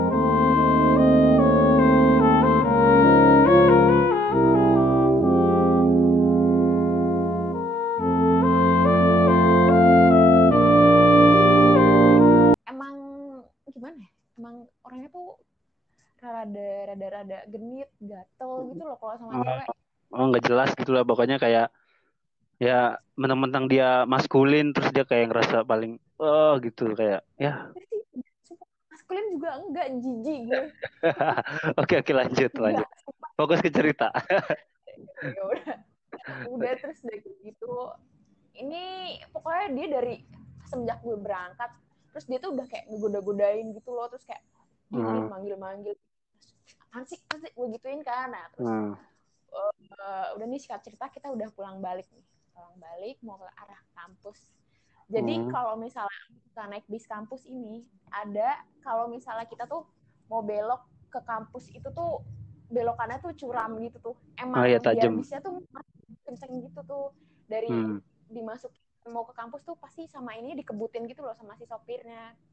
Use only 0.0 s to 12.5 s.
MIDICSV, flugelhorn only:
0, 0, Header, 1, 2, 480
1, 0, Start_track
1, 0, Key_signature, -4, "minor"
1, 0, Tempo, 836820
1, 75, Time_signature, 3, 2, 24, 8
1, 2474, Tempo, 920245
1, 4394, Key_signature, -1, "major"
1, 4394, Tempo, 841515
1, 6988, End_track
2, 0, Start_track
2, 0, Title_t, "Flugelhorn"
2, 0, Program_c, 0, 56
2, 0, Note_on_c, 0, 70, 57
2, 61, Note_off_c, 0, 70, 0
2, 65, Note_on_c, 0, 72, 69
2, 556, Note_on_c, 0, 75, 70
2, 565, Note_off_c, 0, 72, 0
2, 797, Note_on_c, 0, 73, 70
2, 806, Note_off_c, 0, 75, 0
2, 1025, Note_on_c, 0, 72, 69
2, 1034, Note_off_c, 0, 73, 0
2, 1264, Note_on_c, 0, 69, 72
2, 1273, Note_off_c, 0, 72, 0
2, 1392, Note_on_c, 0, 72, 68
2, 1401, Note_off_c, 0, 69, 0
2, 1507, Note_off_c, 0, 72, 0
2, 1511, Note_on_c, 0, 70, 81
2, 1986, Note_on_c, 0, 73, 83
2, 1995, Note_off_c, 0, 70, 0
2, 2115, Note_on_c, 0, 70, 73
2, 2123, Note_off_c, 0, 73, 0
2, 2230, Note_on_c, 0, 71, 68
2, 2239, Note_off_c, 0, 70, 0
2, 2361, Note_on_c, 0, 68, 64
2, 2369, Note_off_c, 0, 71, 0
2, 2479, Note_on_c, 0, 70, 72
2, 2487, Note_off_c, 0, 68, 0
2, 2597, Note_on_c, 0, 68, 60
2, 2605, Note_off_c, 0, 70, 0
2, 2706, Note_on_c, 0, 67, 62
2, 2714, Note_off_c, 0, 68, 0
2, 2874, Note_off_c, 0, 67, 0
2, 2944, Note_on_c, 0, 67, 62
2, 3265, Note_off_c, 0, 67, 0
2, 3431, Note_on_c, 0, 65, 42
2, 4137, Note_off_c, 0, 65, 0
2, 4158, Note_on_c, 0, 70, 53
2, 4395, Note_on_c, 0, 69, 60
2, 4404, Note_off_c, 0, 70, 0
2, 4640, Note_on_c, 0, 72, 68
2, 4649, Note_off_c, 0, 69, 0
2, 4883, Note_on_c, 0, 74, 76
2, 4892, Note_off_c, 0, 72, 0
2, 5124, Note_on_c, 0, 72, 74
2, 5133, Note_off_c, 0, 74, 0
2, 5364, Note_on_c, 0, 77, 80
2, 5372, Note_off_c, 0, 72, 0
2, 5596, Note_on_c, 0, 76, 84
2, 5605, Note_off_c, 0, 77, 0
2, 5829, Note_off_c, 0, 76, 0
2, 5832, Note_on_c, 0, 74, 91
2, 6542, Note_on_c, 0, 72, 76
2, 6551, Note_off_c, 0, 74, 0
2, 6787, Note_off_c, 0, 72, 0
2, 6790, Note_on_c, 0, 70, 73
2, 6988, Note_off_c, 0, 70, 0
2, 6988, End_track
0, 0, End_of_file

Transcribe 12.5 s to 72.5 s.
emang gimana ya? Emang orangnya tuh rada rada rada genit gatel gitu loh kalau sama oh, cewek. Oh nggak jelas gitu lah. Pokoknya kayak ya mentang-mentang dia maskulin terus dia kayak ngerasa paling oh gitu. Kayak ya. Maskulin juga enggak jijik gue. Oke oke lanjut lanjut. fokus ke cerita. Ya udah. Udah terus dari gitu. Ini pokoknya dia dari semenjak gue berangkat terus dia tuh udah kayak ngegoda-godain gitu loh. Terus kayak hmm. manggil-manggil apaan sih sih gue gituin kan nah terus hmm. uh, udah nih singkat cerita kita udah pulang balik nih pulang balik mau ke arah kampus jadi hmm. kalau misalnya kita naik bis kampus ini ada kalau misalnya kita tuh mau belok ke kampus itu tuh belokannya tuh curam gitu tuh emang oh, iya, tajam. bisnya tuh kenceng gitu tuh dari hmm. dimasuk mau ke kampus tuh pasti sama ini dikebutin gitu loh sama si sopirnya